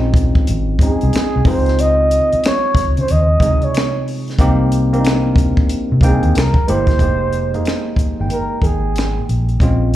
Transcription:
Already playing: A#1 G#3 C4 C#4 D#4 F4
0.14 kick, closed hi-hat
0.35 kick
0.47 G#1, closed hi-hat
0.79 G#3 C4 C#4 D#4 G#4, kick, closed hi-hat
1.01 C2, closed hi-hat
1.13 finger snap, muted fingered electric bass stroke, snare, closed hi-hat
1.36 C2
1.45 C#2 G#3 C4 D#4 F4 C5, kick, open hi-hat
1.66 snare, closed hi-hat
1.79 D#5, closed hi-hat
2.11 closed hi-hat
2.33 muted fingered electric bass stroke, closed hi-hat
2.44 C#5, finger snap, snare, closed hi-hat
2.75 C#2, kick, snare, closed hi-hat
2.97 C#3 C5, closed hi-hat
3.08 D#2 D#5, closed hi-hat
3.40 C#2 C3 G#3 D#4 G#4, kick, closed hi-hat
3.62 C#5, closed hi-hat
3.75 finger snap, snare, closed hi-hat
4.08 open hi-hat
4.28 snare, closed hi-hat
4.39 C2 A#3 C4 D#4 G4, kick, closed hi-hat
4.72 closed hi-hat
4.93 A#3 C4 D4 A#4, closed hi-hat
5.01 D#4
5.05 finger snap, snare, closed hi-hat
5.36 kick, closed hi-hat
5.57 kick
5.69 closed hi-hat
5.92 C3
6.01 C2 A#3 C4 D#4 G5, kick, closed hi-hat
6.05 G#4
6.23 D#2, closed hi-hat
6.35 C2 A#4, finger snap, snare, closed hi-hat
6.54 kick
6.68 G1 G#3 A#3 E4 G4 C5, closed hi-hat
6.87 kick, snare, closed hi-hat
6.99 F1 G#3 A#3 D#4 G4, kick, closed hi-hat
7.33 closed hi-hat
7.54 G#3 A#3 D#4 G#4, closed hi-hat
7.65 finger snap, snare, closed hi-hat
7.96 muted fingered electric bass stroke, kick, closed hi-hat
8.19 G1 G#3 A#3 D#4 G5
8.30 A#4, closed hi-hat
8.62 G#1 G#4, kick, closed hi-hat
8.96 finger snap, snare, closed hi-hat
9.29 A#1, closed hi-hat
9.49 closed hi-hat
9.60 A#1 G#3 C4 C#4 F4, kick, closed hi-hat

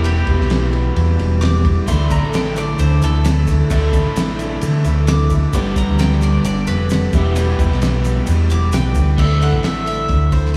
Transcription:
Already playing: E1 E2 B2 E3 G3 B3 E4 G4 B4
0.03 E2 B2 E3 G3 B3 G4, ride
0.25 E1 E3 G3 B3 E4 G4 B4, kick, ride
0.39 B1, snare
0.48 E3 G3 B3 G4, snare, ride
0.72 E3 G3 B3 G4, ride
0.96 E2, ride
1.17 E1 E3 G3 B3 G4, ride
1.41 D6, snare, ride
1.64 E3 G3 B3 G4, kick, ride
1.87 D2 D3 E3 A3 D4 E4 A4 D5 C6, kick, ride, shaker
2.08 A3 D4 E4 A4 D5 A#5, kick, ride, shaker
2.22 A1
2.32 D3 A3 D4 E4 G5, snare, ride, shaker
2.56 A3 D4 E4 D5, ride, shaker
2.79 D2 C5, ride, shaker
3.02 D2 D4 E4 A4, ride, shaker
3.06 A3
3.25 snare, ride, shaker
3.47 A3 D4 E4, kick, snare, ride, shaker
3.70 D2 D3 E3 A3 D4 E4 A4 D5, kick, ride, shaker
3.92 D2 D4 E4 A4 D5, kick, ride, shaker
3.96 A3
4.06 A1
4.16 D3 A3 D4 E4, snare, ride, shaker
4.39 A3 D4 E4, ride, shaker
4.61 D3, ride, shaker
4.84 D2 A3 D4 E4, ride, shaker
5.07 D6, snare, ride, shaker
5.30 A3 D4 E4, kick, ride, shaker
5.53 G1 G2 D3 G3 B3 D4 G4 B4 D5 D6, kick, ride, shaker
5.75 B3 D4 G4 B4 D5 A#5, kick, ride, shaker
5.80 G3
5.88 D2
5.99 G3 B3 D4 G4 G5, snare, ride, shaker
6.21 B3 D4 G4 D5, ride, shaker
6.26 G3
6.44 G1 D5, ride, shaker
6.67 F1 D4 G4 B4, ride, shaker
6.71 G3 B3
6.89 snare, ride, shaker
7.12 E1 E2 B2 G3 B3 E4 G4 B4 E5, kick, ride, shaker
7.17 E3
7.35 E2 B2 E3 G3 B3 G4, ride, shaker
7.58 E1 E3 G3 B3 G4 B4 E5, kick, ride, shaker
7.70 B1, snare
7.81 E3 G3 B3 G4, snare, ride, shaker
8.04 E3 G3 B3 G4, ride, shaker
8.27 E2, ride, shaker
8.49 E1 E3 G3 B3 G4 D6, ride, shaker
8.72 B1 B4 G5, snare, ride, shaker
8.95 D2 G3 B3 G4, kick, ride, shaker
8.99 E3
9.17 D2 D3 A3 D4 E4 A4 D5 E5, kick, crash
9.40 D4 E4 A4 D5 F#5, open hi-hat
9.44 A3
9.53 A1, kick
9.63 D3 A3 D4 E5, snare, open hi-hat
9.67 E4
9.86 D4 E4 E5, open hi-hat
9.91 A3
10.09 D2, kick, open hi-hat
10.31 D2 A3 D4 E4 C5, kick, open hi-hat
10.46 snare

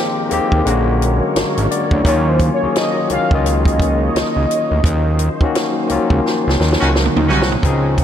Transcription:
Already playing: D#3 F3 G#3 A#3 C4 D#4 F4 G4 A#4 C5
0.29 D#2 D#3 G#3 A#3 C4 G4, closed hi-hat
0.52 D#2, kick
0.65 A#1 D3 F#3 G#3 A#3 C#4 A#4 C#5, closed hi-hat
0.69 F#4
1.02 closed hi-hat
1.35 G#1, snare, closed hi-hat
1.57 G#1 D4 A#4, closed hi-hat
1.71 F#4 D5, closed hi-hat
1.91 D2 E4 C#5, kick
2.04 D#2 D#3 F#3 A#3 C#4 C#5, kick, closed hi-hat
2.09 F4
2.29 C5
2.39 kick, closed hi-hat
2.54 C#5
2.60 C#2 D#3 F#3 A#3 C#4
2.65 G#4
2.76 D#5, snare, closed hi-hat
3.08 C#2 D#3 F#3 A#3 C#4, closed hi-hat
3.12 F4 F5
3.31 C#2 D#3 F#3 A#3 C#4 D#5, kick
3.35 F4
3.46 closed hi-hat
3.65 kick, closed hi-hat
3.80 kick, closed hi-hat
4.15 C#2, snare, closed hi-hat
4.36 C#2
4.51 closed hi-hat
4.71 D2
4.84 D#2 C5, kick, closed hi-hat
5.19 closed hi-hat
5.40 C#2 D#3 F#3 A#3 C#4, kick
5.45 F#4
5.55 snare, closed hi-hat
5.87 C#2 D#3 F3 A#3 C#4, closed hi-hat
5.92 F#3 F4
6.10 C#2, kick
6.26 snare
6.47 C#2, snare
6.60 D#2, snare
6.73 snare
6.80 C#2 D#3 C#4 F#4
6.96 snare
7.05 mid tom
7.17 D#2, mid tom
7.28 C2 D#3 C#4 F#4
7.42 snare
7.52 floor tom
7.62 C#2 F3 C4 C#4 D#4, kick, closed hi-hat
7.66 G#4
7.98 kick, closed hi-hat

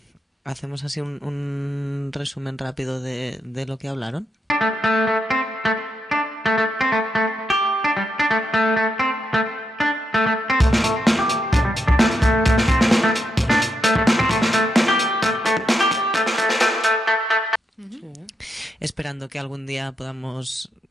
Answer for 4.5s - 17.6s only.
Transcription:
4.61 A3
4.84 A3
5.07 A3
5.30 C4
5.65 A3
6.11 D4
6.46 A3
6.58 A3
6.81 C4
6.92 A3
7.15 A3
7.50 G4
7.84 D4
7.97 G3
8.19 D4
8.31 A3
8.54 A3
8.76 A3
8.99 C4
9.34 A3
9.80 D4
10.14 A3
10.26 A3
10.50 C4
10.60 A3, kick, closed hi-hat
10.73 snare
10.84 A3, closed hi-hat
11.07 snare, closed hi-hat
11.19 G4
11.29 closed hi-hat
11.53 D4, kick, closed hi-hat
11.65 G3
11.76 closed hi-hat
11.88 D4, kick
11.99 A3, snare, closed hi-hat
12.11 closed hi-hat
12.22 A3, kick, closed hi-hat
12.46 A3, kick, closed hi-hat
12.58 snare
12.68 C4, kick, closed hi-hat
12.81 snare
12.91 snare, closed hi-hat
13.03 A3
13.15 closed hi-hat
13.37 kick, closed hi-hat
13.49 D4, snare
13.62 closed hi-hat
13.84 A3, closed hi-hat
13.95 A3, kick
14.07 snare, closed hi-hat
14.19 C4, kick
14.29 A3, kick, closed hi-hat
14.42 snare
14.53 A3, closed hi-hat
14.76 snare, closed hi-hat
14.88 G4
14.99 closed hi-hat
15.22 A3, kick, closed hi-hat
15.46 A3, closed hi-hat
15.57 kick
15.69 snare, closed hi-hat
15.80 G4, closed hi-hat
15.91 kick, closed hi-hat
16.14 A3, kick, closed hi-hat
16.26 snare
16.38 A3, kick, closed hi-hat
16.49 snare
16.60 A3, snare, closed hi-hat
16.84 A3, closed hi-hat
17.07 A3
17.30 A3

